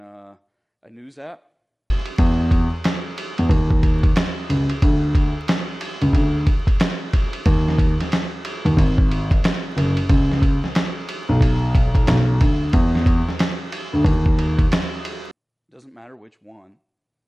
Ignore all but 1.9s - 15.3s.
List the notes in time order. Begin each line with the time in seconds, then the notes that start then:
2.06 ride
2.18 E2, kick, ride
2.51 kick, ride
2.84 snare, hi-hat pedal, ride
3.18 ride
3.38 E2, ride
3.49 D#2, kick, ride
3.71 kick
3.83 kick, ride
4.03 kick, ride
4.16 snare, hi-hat pedal, ride
4.50 C#2, ride
4.70 ride
4.82 D2, kick, ride
5.15 kick, ride
5.48 snare, hi-hat pedal, ride
5.81 ride
6.02 C#2, ride
6.13 D2, kick, ride
6.47 kick, ride
6.67 kick, ride
6.80 snare, hi-hat pedal, ride
7.13 kick, ride
7.33 ride
7.46 D#2, kick, ride
7.68 snare
7.79 kick, ride
8.00 snare, ride
8.12 snare, hi-hat pedal, ride
8.45 ride
8.65 D#2, ride
8.77 G#1, kick, ride
8.98 kick
9.11 ride
9.31 kick, ride
9.44 snare, hi-hat pedal, ride
9.77 F#1, ride
9.97 ride
10.09 C#2, kick, ride
10.32 snare
10.42 kick, ride
10.64 snare
10.75 snare, hi-hat pedal, ride
11.09 ride
11.29 B1
11.41 kick, ride
11.75 kick, ride
11.95 kick, ride
12.07 B1, snare, hi-hat pedal, ride
12.41 D2, kick, ride
12.73 E2, kick, ride
12.95 snare
13.06 kick, ride
13.28 snare
13.39 snare, hi-hat pedal, ride
13.72 ride
13.93 D2
14.04 D#2, kick, ride
14.26 kick
14.39 ride
14.59 kick, ride
14.72 snare, hi-hat pedal, ride
15.05 ride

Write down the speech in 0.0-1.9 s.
Uh, a news app,